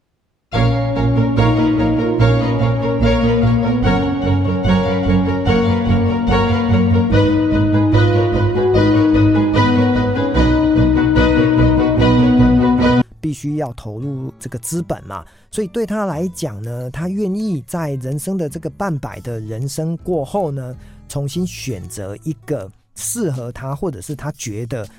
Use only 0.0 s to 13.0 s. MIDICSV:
0, 0, Header, 1, 7, 480
1, 0, Start_track
1, 0, Tempo, 821918
1, 318, Time_signature, 4, 2, 24, 8
1, 4155, Tempo, 814111
1, 7636, End_track
2, 0, Start_track
2, 0, Title_t, "Violin section"
2, 0, Program_c, 0, 48
2, 308, Note_on_c, 0, 77, 34
2, 426, Note_off_c, 0, 77, 0
2, 557, Note_on_c, 0, 77, 24
2, 604, Note_off_c, 0, 77, 0
2, 674, Note_on_c, 0, 73, 22
2, 721, Note_off_c, 0, 73, 0
2, 805, Note_on_c, 0, 77, 35
2, 913, Note_on_c, 0, 75, 28
2, 916, Note_off_c, 0, 77, 0
2, 960, Note_off_c, 0, 75, 0
2, 1049, Note_on_c, 0, 77, 25
2, 1095, Note_off_c, 0, 77, 0
2, 1165, Note_on_c, 0, 73, 28
2, 1212, Note_off_c, 0, 73, 0
2, 1279, Note_on_c, 0, 77, 39
2, 1392, Note_off_c, 0, 77, 0
2, 1407, Note_on_c, 0, 75, 27
2, 1453, Note_off_c, 0, 75, 0
2, 1513, Note_on_c, 0, 77, 32
2, 1560, Note_off_c, 0, 77, 0
2, 1642, Note_on_c, 0, 73, 30
2, 1689, Note_off_c, 0, 73, 0
2, 1761, Note_on_c, 0, 77, 36
2, 1873, Note_off_c, 0, 77, 0
2, 1874, Note_on_c, 0, 75, 30
2, 1921, Note_off_c, 0, 75, 0
2, 1995, Note_on_c, 0, 77, 29
2, 2042, Note_off_c, 0, 77, 0
2, 2112, Note_on_c, 0, 73, 35
2, 2159, Note_off_c, 0, 73, 0
2, 2232, Note_on_c, 0, 78, 36
2, 2346, Note_off_c, 0, 78, 0
2, 2461, Note_on_c, 0, 78, 25
2, 2508, Note_off_c, 0, 78, 0
2, 2593, Note_on_c, 0, 73, 25
2, 2640, Note_off_c, 0, 73, 0
2, 2704, Note_on_c, 0, 78, 38
2, 2818, Note_on_c, 0, 77, 29
2, 2821, Note_off_c, 0, 78, 0
2, 2864, Note_off_c, 0, 77, 0
2, 2937, Note_on_c, 0, 78, 31
2, 2983, Note_off_c, 0, 78, 0
2, 3066, Note_on_c, 0, 73, 29
2, 3113, Note_off_c, 0, 73, 0
2, 3182, Note_on_c, 0, 78, 39
2, 3292, Note_on_c, 0, 77, 30
2, 3298, Note_off_c, 0, 78, 0
2, 3338, Note_off_c, 0, 77, 0
2, 3415, Note_on_c, 0, 78, 29
2, 3462, Note_off_c, 0, 78, 0
2, 3537, Note_on_c, 0, 73, 30
2, 3583, Note_off_c, 0, 73, 0
2, 3660, Note_on_c, 0, 78, 40
2, 3776, Note_off_c, 0, 78, 0
2, 3778, Note_on_c, 0, 77, 34
2, 3824, Note_off_c, 0, 77, 0
2, 3906, Note_on_c, 0, 78, 30
2, 3953, Note_off_c, 0, 78, 0
2, 4039, Note_on_c, 0, 73, 31
2, 4086, Note_off_c, 0, 73, 0
2, 4156, Note_on_c, 0, 75, 40
2, 4267, Note_off_c, 0, 75, 0
2, 4388, Note_on_c, 0, 75, 29
2, 4435, Note_off_c, 0, 75, 0
2, 4521, Note_on_c, 0, 71, 29
2, 4567, Note_off_c, 0, 71, 0
2, 4638, Note_on_c, 0, 75, 42
2, 4748, Note_off_c, 0, 75, 0
2, 4763, Note_on_c, 0, 73, 31
2, 4809, Note_off_c, 0, 73, 0
2, 4870, Note_on_c, 0, 75, 31
2, 4917, Note_off_c, 0, 75, 0
2, 5001, Note_on_c, 0, 71, 31
2, 5047, Note_off_c, 0, 71, 0
2, 5108, Note_on_c, 0, 75, 45
2, 5222, Note_off_c, 0, 75, 0
2, 5224, Note_on_c, 0, 73, 32
2, 5271, Note_off_c, 0, 73, 0
2, 5349, Note_on_c, 0, 75, 34
2, 5396, Note_off_c, 0, 75, 0
2, 5468, Note_on_c, 0, 71, 35
2, 5515, Note_off_c, 0, 71, 0
2, 5586, Note_on_c, 0, 75, 47
2, 5700, Note_off_c, 0, 75, 0
2, 5715, Note_on_c, 0, 73, 35
2, 5762, Note_off_c, 0, 73, 0
2, 5826, Note_on_c, 0, 75, 34
2, 5873, Note_off_c, 0, 75, 0
2, 5953, Note_on_c, 0, 71, 35
2, 6000, Note_off_c, 0, 71, 0
2, 6072, Note_on_c, 0, 75, 46
2, 6182, Note_off_c, 0, 75, 0
2, 6312, Note_on_c, 0, 75, 31
2, 6360, Note_off_c, 0, 75, 0
2, 6430, Note_on_c, 0, 71, 27
2, 6477, Note_off_c, 0, 71, 0
2, 6552, Note_on_c, 0, 75, 49
2, 6662, Note_off_c, 0, 75, 0
2, 6673, Note_on_c, 0, 73, 34
2, 6720, Note_off_c, 0, 73, 0
2, 6808, Note_on_c, 0, 75, 36
2, 6852, Note_off_c, 0, 75, 0
2, 6922, Note_on_c, 0, 71, 36
2, 6967, Note_off_c, 0, 71, 0
2, 7044, Note_on_c, 0, 75, 52
2, 7149, Note_off_c, 0, 75, 0
2, 7164, Note_on_c, 0, 73, 39
2, 7209, Note_off_c, 0, 73, 0
2, 7281, Note_on_c, 0, 75, 32
2, 7327, Note_off_c, 0, 75, 0
2, 7401, Note_on_c, 0, 71, 38
2, 7447, Note_off_c, 0, 71, 0
2, 7522, Note_on_c, 0, 75, 45
2, 7629, Note_off_c, 0, 75, 0
2, 7636, End_track
3, 0, Start_track
3, 0, Title_t, "Violin section"
3, 0, Program_c, 1, 48
3, 316, Note_on_c, 1, 73, 33
3, 430, Note_off_c, 1, 73, 0
3, 559, Note_on_c, 1, 73, 27
3, 605, Note_off_c, 1, 73, 0
3, 683, Note_on_c, 1, 70, 24
3, 730, Note_off_c, 1, 70, 0
3, 800, Note_on_c, 1, 73, 35
3, 913, Note_off_c, 1, 73, 0
3, 925, Note_on_c, 1, 71, 25
3, 972, Note_off_c, 1, 71, 0
3, 1046, Note_on_c, 1, 73, 26
3, 1093, Note_off_c, 1, 73, 0
3, 1156, Note_on_c, 1, 70, 28
3, 1203, Note_off_c, 1, 70, 0
3, 1286, Note_on_c, 1, 73, 38
3, 1396, Note_off_c, 1, 73, 0
3, 1412, Note_on_c, 1, 71, 26
3, 1458, Note_off_c, 1, 71, 0
3, 1531, Note_on_c, 1, 73, 27
3, 1578, Note_off_c, 1, 73, 0
3, 1646, Note_on_c, 1, 70, 28
3, 1693, Note_off_c, 1, 70, 0
3, 1782, Note_on_c, 1, 73, 43
3, 1884, Note_off_c, 1, 73, 0
3, 1910, Note_on_c, 1, 71, 30
3, 1952, Note_off_c, 1, 71, 0
3, 2022, Note_on_c, 1, 73, 33
3, 2066, Note_off_c, 1, 73, 0
3, 2143, Note_on_c, 1, 70, 28
3, 2186, Note_off_c, 1, 70, 0
3, 2246, Note_on_c, 1, 73, 40
3, 2354, Note_off_c, 1, 73, 0
3, 2491, Note_on_c, 1, 73, 24
3, 2536, Note_off_c, 1, 73, 0
3, 2619, Note_on_c, 1, 70, 25
3, 2663, Note_off_c, 1, 70, 0
3, 2735, Note_on_c, 1, 73, 35
3, 2838, Note_off_c, 1, 73, 0
3, 2853, Note_on_c, 1, 71, 32
3, 2897, Note_off_c, 1, 71, 0
3, 2973, Note_on_c, 1, 73, 30
3, 3017, Note_off_c, 1, 73, 0
3, 3085, Note_on_c, 1, 70, 27
3, 3130, Note_off_c, 1, 70, 0
3, 3203, Note_on_c, 1, 73, 37
3, 3309, Note_off_c, 1, 73, 0
3, 3324, Note_on_c, 1, 71, 28
3, 3369, Note_off_c, 1, 71, 0
3, 3441, Note_on_c, 1, 73, 31
3, 3486, Note_off_c, 1, 73, 0
3, 3558, Note_on_c, 1, 70, 28
3, 3604, Note_off_c, 1, 70, 0
3, 3690, Note_on_c, 1, 73, 43
3, 3792, Note_off_c, 1, 73, 0
3, 3805, Note_on_c, 1, 71, 34
3, 3850, Note_off_c, 1, 71, 0
3, 3930, Note_on_c, 1, 73, 32
3, 3975, Note_off_c, 1, 73, 0
3, 4052, Note_on_c, 1, 70, 32
3, 4096, Note_off_c, 1, 70, 0
3, 4179, Note_on_c, 1, 71, 37
3, 4279, Note_off_c, 1, 71, 0
3, 4398, Note_on_c, 1, 71, 25
3, 4445, Note_off_c, 1, 71, 0
3, 4520, Note_on_c, 1, 68, 25
3, 4567, Note_off_c, 1, 68, 0
3, 4638, Note_on_c, 1, 71, 40
3, 4747, Note_off_c, 1, 71, 0
3, 4764, Note_on_c, 1, 70, 29
3, 4810, Note_off_c, 1, 70, 0
3, 4883, Note_on_c, 1, 71, 33
3, 4929, Note_off_c, 1, 71, 0
3, 5007, Note_on_c, 1, 68, 27
3, 5053, Note_off_c, 1, 68, 0
3, 5121, Note_on_c, 1, 71, 41
3, 5229, Note_off_c, 1, 71, 0
3, 5241, Note_on_c, 1, 70, 30
3, 5287, Note_off_c, 1, 70, 0
3, 5349, Note_on_c, 1, 71, 30
3, 5397, Note_off_c, 1, 71, 0
3, 5472, Note_on_c, 1, 68, 32
3, 5519, Note_off_c, 1, 68, 0
3, 5595, Note_on_c, 1, 71, 50
3, 5705, Note_off_c, 1, 71, 0
3, 5724, Note_on_c, 1, 70, 38
3, 5769, Note_off_c, 1, 70, 0
3, 5826, Note_on_c, 1, 71, 34
3, 5873, Note_off_c, 1, 71, 0
3, 5952, Note_on_c, 1, 68, 37
3, 6000, Note_off_c, 1, 68, 0
3, 6060, Note_on_c, 1, 71, 49
3, 6176, Note_off_c, 1, 71, 0
3, 6301, Note_on_c, 1, 71, 30
3, 6348, Note_off_c, 1, 71, 0
3, 6420, Note_on_c, 1, 66, 27
3, 6467, Note_off_c, 1, 66, 0
3, 6539, Note_on_c, 1, 71, 41
3, 6655, Note_off_c, 1, 71, 0
3, 6664, Note_on_c, 1, 70, 30
3, 6711, Note_off_c, 1, 70, 0
3, 6787, Note_on_c, 1, 71, 35
3, 6834, Note_off_c, 1, 71, 0
3, 6911, Note_on_c, 1, 66, 38
3, 6958, Note_off_c, 1, 66, 0
3, 7031, Note_on_c, 1, 71, 41
3, 7141, Note_on_c, 1, 70, 35
3, 7142, Note_off_c, 1, 71, 0
3, 7188, Note_off_c, 1, 70, 0
3, 7264, Note_on_c, 1, 71, 33
3, 7311, Note_off_c, 1, 71, 0
3, 7388, Note_on_c, 1, 66, 35
3, 7435, Note_off_c, 1, 66, 0
3, 7504, Note_on_c, 1, 71, 50
3, 7619, Note_off_c, 1, 71, 0
3, 7636, End_track
4, 0, Start_track
4, 0, Title_t, "Viola section"
4, 0, Program_c, 2, 48
4, 315, Note_on_c, 2, 70, 34
4, 429, Note_off_c, 2, 70, 0
4, 568, Note_on_c, 2, 70, 25
4, 615, Note_off_c, 2, 70, 0
4, 677, Note_on_c, 2, 70, 28
4, 724, Note_off_c, 2, 70, 0
4, 801, Note_on_c, 2, 70, 39
4, 914, Note_off_c, 2, 70, 0
4, 923, Note_on_c, 2, 70, 29
4, 970, Note_off_c, 2, 70, 0
4, 1041, Note_on_c, 2, 70, 26
4, 1087, Note_off_c, 2, 70, 0
4, 1163, Note_on_c, 2, 70, 30
4, 1209, Note_off_c, 2, 70, 0
4, 1284, Note_on_c, 2, 70, 30
4, 1395, Note_off_c, 2, 70, 0
4, 1410, Note_on_c, 2, 70, 28
4, 1457, Note_off_c, 2, 70, 0
4, 1531, Note_on_c, 2, 70, 23
4, 1577, Note_off_c, 2, 70, 0
4, 1659, Note_on_c, 2, 70, 29
4, 1703, Note_off_c, 2, 70, 0
4, 1775, Note_on_c, 2, 70, 42
4, 1880, Note_off_c, 2, 70, 0
4, 1896, Note_on_c, 2, 70, 27
4, 1941, Note_off_c, 2, 70, 0
4, 2011, Note_on_c, 2, 70, 28
4, 2057, Note_off_c, 2, 70, 0
4, 2130, Note_on_c, 2, 70, 31
4, 2176, Note_off_c, 2, 70, 0
4, 2246, Note_on_c, 2, 70, 37
4, 2354, Note_off_c, 2, 70, 0
4, 2488, Note_on_c, 2, 70, 27
4, 2534, Note_off_c, 2, 70, 0
4, 2614, Note_on_c, 2, 70, 29
4, 2659, Note_off_c, 2, 70, 0
4, 2728, Note_on_c, 2, 70, 38
4, 2834, Note_off_c, 2, 70, 0
4, 2852, Note_on_c, 2, 70, 29
4, 2897, Note_off_c, 2, 70, 0
4, 2964, Note_on_c, 2, 70, 31
4, 3010, Note_off_c, 2, 70, 0
4, 3075, Note_on_c, 2, 70, 33
4, 3121, Note_off_c, 2, 70, 0
4, 3191, Note_on_c, 2, 70, 39
4, 3303, Note_off_c, 2, 70, 0
4, 3318, Note_on_c, 2, 70, 29
4, 3364, Note_off_c, 2, 70, 0
4, 3444, Note_on_c, 2, 70, 29
4, 3489, Note_off_c, 2, 70, 0
4, 3564, Note_on_c, 2, 70, 29
4, 3609, Note_off_c, 2, 70, 0
4, 3684, Note_on_c, 2, 70, 44
4, 3789, Note_off_c, 2, 70, 0
4, 3813, Note_on_c, 2, 70, 28
4, 3856, Note_off_c, 2, 70, 0
4, 3927, Note_on_c, 2, 70, 29
4, 3972, Note_off_c, 2, 70, 0
4, 4047, Note_on_c, 2, 70, 32
4, 4092, Note_off_c, 2, 70, 0
4, 4155, Note_on_c, 2, 71, 39
4, 4266, Note_off_c, 2, 71, 0
4, 4404, Note_on_c, 2, 71, 26
4, 4450, Note_off_c, 2, 71, 0
4, 4524, Note_on_c, 2, 71, 31
4, 4570, Note_off_c, 2, 71, 0
4, 4652, Note_on_c, 2, 71, 40
4, 4755, Note_off_c, 2, 71, 0
4, 4774, Note_on_c, 2, 71, 29
4, 4818, Note_off_c, 2, 71, 0
4, 4895, Note_on_c, 2, 71, 31
4, 4938, Note_off_c, 2, 71, 0
4, 5017, Note_on_c, 2, 71, 32
4, 5061, Note_off_c, 2, 71, 0
4, 5128, Note_on_c, 2, 71, 38
4, 5226, Note_off_c, 2, 71, 0
4, 5233, Note_on_c, 2, 71, 35
4, 5281, Note_off_c, 2, 71, 0
4, 5358, Note_on_c, 2, 71, 28
4, 5405, Note_off_c, 2, 71, 0
4, 5470, Note_on_c, 2, 71, 35
4, 5517, Note_off_c, 2, 71, 0
4, 5590, Note_on_c, 2, 71, 47
4, 5695, Note_off_c, 2, 71, 0
4, 5703, Note_on_c, 2, 71, 34
4, 5750, Note_off_c, 2, 71, 0
4, 5821, Note_on_c, 2, 71, 32
4, 5868, Note_off_c, 2, 71, 0
4, 5941, Note_on_c, 2, 71, 33
4, 5988, Note_off_c, 2, 71, 0
4, 6051, Note_on_c, 2, 71, 41
4, 6171, Note_off_c, 2, 71, 0
4, 6304, Note_on_c, 2, 71, 32
4, 6352, Note_off_c, 2, 71, 0
4, 6424, Note_on_c, 2, 71, 33
4, 6471, Note_off_c, 2, 71, 0
4, 6533, Note_on_c, 2, 71, 45
4, 6650, Note_off_c, 2, 71, 0
4, 6657, Note_on_c, 2, 71, 35
4, 6704, Note_off_c, 2, 71, 0
4, 6785, Note_on_c, 2, 71, 36
4, 6832, Note_off_c, 2, 71, 0
4, 6916, Note_on_c, 2, 71, 36
4, 6963, Note_off_c, 2, 71, 0
4, 7032, Note_on_c, 2, 71, 49
4, 7143, Note_off_c, 2, 71, 0
4, 7155, Note_on_c, 2, 71, 38
4, 7202, Note_off_c, 2, 71, 0
4, 7281, Note_on_c, 2, 71, 28
4, 7327, Note_off_c, 2, 71, 0
4, 7403, Note_on_c, 2, 71, 38
4, 7448, Note_off_c, 2, 71, 0
4, 7527, Note_on_c, 2, 71, 46
4, 7631, Note_off_c, 2, 71, 0
4, 7636, End_track
5, 0, Start_track
5, 0, Title_t, "French horn section"
5, 0, Program_c, 3, 60
5, 326, Note_on_c, 3, 61, 45
5, 783, Note_off_c, 3, 61, 0
5, 803, Note_on_c, 3, 63, 50
5, 1164, Note_off_c, 3, 63, 0
5, 1177, Note_on_c, 3, 65, 40
5, 1288, Note_off_c, 3, 65, 0
5, 1295, Note_on_c, 3, 61, 49
5, 1768, Note_off_c, 3, 61, 0
5, 1769, Note_on_c, 3, 58, 43
5, 2116, Note_off_c, 3, 58, 0
5, 2130, Note_on_c, 3, 59, 38
5, 2245, Note_off_c, 3, 59, 0
5, 2245, Note_on_c, 3, 61, 50
5, 3197, Note_off_c, 3, 61, 0
5, 3202, Note_on_c, 3, 58, 47
5, 3673, Note_off_c, 3, 58, 0
5, 3686, Note_on_c, 3, 58, 49
5, 4149, Note_on_c, 3, 63, 51
5, 4151, Note_off_c, 3, 58, 0
5, 4622, Note_off_c, 3, 63, 0
5, 4637, Note_on_c, 3, 65, 52
5, 4996, Note_off_c, 3, 65, 0
5, 4998, Note_on_c, 3, 66, 47
5, 5116, Note_off_c, 3, 66, 0
5, 5122, Note_on_c, 3, 63, 55
5, 5496, Note_off_c, 3, 63, 0
5, 5596, Note_on_c, 3, 59, 54
5, 5946, Note_off_c, 3, 59, 0
5, 5950, Note_on_c, 3, 61, 44
5, 6070, Note_off_c, 3, 61, 0
5, 6070, Note_on_c, 3, 63, 61
5, 7010, Note_off_c, 3, 63, 0
5, 7026, Note_on_c, 3, 59, 61
5, 7509, Note_off_c, 3, 59, 0
5, 7515, Note_on_c, 3, 59, 51
5, 7636, Note_off_c, 3, 59, 0
5, 7636, End_track
6, 0, Start_track
6, 0, Title_t, "Cello section"
6, 0, Program_c, 4, 48
6, 317, Note_on_c, 4, 46, 36
6, 363, Note_off_c, 4, 46, 0
6, 561, Note_on_c, 4, 46, 25
6, 608, Note_off_c, 4, 46, 0
6, 679, Note_on_c, 4, 46, 30
6, 726, Note_off_c, 4, 46, 0
6, 796, Note_on_c, 4, 46, 42
6, 843, Note_off_c, 4, 46, 0
6, 921, Note_on_c, 4, 46, 28
6, 968, Note_off_c, 4, 46, 0
6, 1036, Note_on_c, 4, 46, 25
6, 1083, Note_off_c, 4, 46, 0
6, 1149, Note_on_c, 4, 46, 27
6, 1196, Note_off_c, 4, 46, 0
6, 1276, Note_on_c, 4, 46, 35
6, 1323, Note_off_c, 4, 46, 0
6, 1402, Note_on_c, 4, 46, 26
6, 1448, Note_off_c, 4, 46, 0
6, 1514, Note_on_c, 4, 46, 25
6, 1560, Note_off_c, 4, 46, 0
6, 1637, Note_on_c, 4, 46, 27
6, 1684, Note_off_c, 4, 46, 0
6, 1760, Note_on_c, 4, 46, 37
6, 1806, Note_off_c, 4, 46, 0
6, 1879, Note_on_c, 4, 46, 30
6, 1926, Note_off_c, 4, 46, 0
6, 1998, Note_on_c, 4, 46, 28
6, 2045, Note_off_c, 4, 46, 0
6, 2121, Note_on_c, 4, 46, 26
6, 2168, Note_off_c, 4, 46, 0
6, 2240, Note_on_c, 4, 42, 38
6, 2287, Note_off_c, 4, 42, 0
6, 2479, Note_on_c, 4, 42, 27
6, 2525, Note_off_c, 4, 42, 0
6, 2600, Note_on_c, 4, 42, 31
6, 2647, Note_off_c, 4, 42, 0
6, 2716, Note_on_c, 4, 42, 44
6, 2763, Note_off_c, 4, 42, 0
6, 2834, Note_on_c, 4, 42, 26
6, 2881, Note_off_c, 4, 42, 0
6, 2956, Note_on_c, 4, 42, 29
6, 3003, Note_off_c, 4, 42, 0
6, 3078, Note_on_c, 4, 42, 29
6, 3125, Note_off_c, 4, 42, 0
6, 3195, Note_on_c, 4, 42, 41
6, 3241, Note_off_c, 4, 42, 0
6, 3313, Note_on_c, 4, 42, 28
6, 3360, Note_off_c, 4, 42, 0
6, 3436, Note_on_c, 4, 42, 26
6, 3482, Note_off_c, 4, 42, 0
6, 3553, Note_on_c, 4, 42, 27
6, 3599, Note_off_c, 4, 42, 0
6, 3672, Note_on_c, 4, 42, 41
6, 3719, Note_off_c, 4, 42, 0
6, 3791, Note_on_c, 4, 42, 31
6, 3838, Note_off_c, 4, 42, 0
6, 3915, Note_on_c, 4, 42, 30
6, 3962, Note_off_c, 4, 42, 0
6, 4032, Note_on_c, 4, 42, 29
6, 4079, Note_off_c, 4, 42, 0
6, 4152, Note_on_c, 4, 44, 40
6, 4199, Note_off_c, 4, 44, 0
6, 4389, Note_on_c, 4, 44, 31
6, 4436, Note_off_c, 4, 44, 0
6, 4513, Note_on_c, 4, 44, 32
6, 4560, Note_off_c, 4, 44, 0
6, 4630, Note_on_c, 4, 44, 46
6, 4677, Note_off_c, 4, 44, 0
6, 4754, Note_on_c, 4, 44, 27
6, 4801, Note_off_c, 4, 44, 0
6, 4874, Note_on_c, 4, 44, 32
6, 4921, Note_off_c, 4, 44, 0
6, 4998, Note_on_c, 4, 44, 32
6, 5045, Note_off_c, 4, 44, 0
6, 5118, Note_on_c, 4, 44, 40
6, 5165, Note_off_c, 4, 44, 0
6, 5233, Note_on_c, 4, 44, 27
6, 5280, Note_off_c, 4, 44, 0
6, 5358, Note_on_c, 4, 44, 31
6, 5405, Note_off_c, 4, 44, 0
6, 5476, Note_on_c, 4, 44, 31
6, 5523, Note_off_c, 4, 44, 0
6, 5589, Note_on_c, 4, 44, 42
6, 5637, Note_off_c, 4, 44, 0
6, 5707, Note_on_c, 4, 44, 36
6, 5754, Note_off_c, 4, 44, 0
6, 5825, Note_on_c, 4, 44, 34
6, 5872, Note_off_c, 4, 44, 0
6, 5946, Note_on_c, 4, 44, 33
6, 5994, Note_off_c, 4, 44, 0
6, 6066, Note_on_c, 4, 47, 44
6, 6113, Note_off_c, 4, 47, 0
6, 6309, Note_on_c, 4, 47, 32
6, 6356, Note_off_c, 4, 47, 0
6, 6425, Note_on_c, 4, 47, 34
6, 6473, Note_off_c, 4, 47, 0
6, 6545, Note_on_c, 4, 47, 52
6, 6592, Note_off_c, 4, 47, 0
6, 6661, Note_on_c, 4, 47, 32
6, 6708, Note_off_c, 4, 47, 0
6, 6781, Note_on_c, 4, 47, 33
6, 6828, Note_off_c, 4, 47, 0
6, 6900, Note_on_c, 4, 47, 34
6, 6947, Note_off_c, 4, 47, 0
6, 7020, Note_on_c, 4, 47, 51
6, 7067, Note_off_c, 4, 47, 0
6, 7141, Note_on_c, 4, 47, 32
6, 7188, Note_off_c, 4, 47, 0
6, 7259, Note_on_c, 4, 47, 34
6, 7306, Note_off_c, 4, 47, 0
6, 7377, Note_on_c, 4, 47, 33
6, 7424, Note_off_c, 4, 47, 0
6, 7496, Note_on_c, 4, 47, 52
6, 7543, Note_off_c, 4, 47, 0
6, 7616, Note_on_c, 4, 47, 39
6, 7636, Note_off_c, 4, 47, 0
6, 7636, End_track
7, 0, Start_track
7, 0, Title_t, "Double bass section"
7, 0, Program_c, 5, 48
7, 315, Note_on_c, 5, 34, 39
7, 362, Note_off_c, 5, 34, 0
7, 564, Note_on_c, 5, 34, 28
7, 611, Note_off_c, 5, 34, 0
7, 806, Note_on_c, 5, 34, 43
7, 852, Note_off_c, 5, 34, 0
7, 1048, Note_on_c, 5, 34, 27
7, 1095, Note_off_c, 5, 34, 0
7, 1280, Note_on_c, 5, 34, 37
7, 1326, Note_off_c, 5, 34, 0
7, 1518, Note_on_c, 5, 34, 25
7, 1564, Note_off_c, 5, 34, 0
7, 1753, Note_on_c, 5, 34, 38
7, 1800, Note_off_c, 5, 34, 0
7, 1999, Note_on_c, 5, 34, 28
7, 2046, Note_off_c, 5, 34, 0
7, 2238, Note_on_c, 5, 30, 35
7, 2285, Note_off_c, 5, 30, 0
7, 2474, Note_on_c, 5, 30, 29
7, 2521, Note_off_c, 5, 30, 0
7, 2717, Note_on_c, 5, 30, 41
7, 2764, Note_off_c, 5, 30, 0
7, 2957, Note_on_c, 5, 30, 25
7, 3003, Note_off_c, 5, 30, 0
7, 3196, Note_on_c, 5, 30, 41
7, 3243, Note_off_c, 5, 30, 0
7, 3433, Note_on_c, 5, 30, 27
7, 3480, Note_off_c, 5, 30, 0
7, 3667, Note_on_c, 5, 30, 42
7, 3713, Note_off_c, 5, 30, 0
7, 3911, Note_on_c, 5, 30, 31
7, 3957, Note_off_c, 5, 30, 0
7, 4154, Note_on_c, 5, 32, 39
7, 4202, Note_off_c, 5, 32, 0
7, 4394, Note_on_c, 5, 32, 30
7, 4441, Note_off_c, 5, 32, 0
7, 4636, Note_on_c, 5, 32, 41
7, 4684, Note_off_c, 5, 32, 0
7, 4874, Note_on_c, 5, 32, 28
7, 4921, Note_off_c, 5, 32, 0
7, 5115, Note_on_c, 5, 32, 42
7, 5162, Note_off_c, 5, 32, 0
7, 5350, Note_on_c, 5, 32, 28
7, 5397, Note_off_c, 5, 32, 0
7, 5586, Note_on_c, 5, 32, 42
7, 5634, Note_off_c, 5, 32, 0
7, 5831, Note_on_c, 5, 32, 32
7, 5878, Note_off_c, 5, 32, 0
7, 6067, Note_on_c, 5, 35, 45
7, 6114, Note_off_c, 5, 35, 0
7, 6304, Note_on_c, 5, 35, 34
7, 6352, Note_off_c, 5, 35, 0
7, 6544, Note_on_c, 5, 35, 48
7, 6591, Note_off_c, 5, 35, 0
7, 6791, Note_on_c, 5, 35, 32
7, 6838, Note_off_c, 5, 35, 0
7, 7022, Note_on_c, 5, 35, 44
7, 7069, Note_off_c, 5, 35, 0
7, 7262, Note_on_c, 5, 35, 34
7, 7309, Note_off_c, 5, 35, 0
7, 7502, Note_on_c, 5, 35, 51
7, 7550, Note_off_c, 5, 35, 0
7, 7636, End_track
0, 0, End_of_file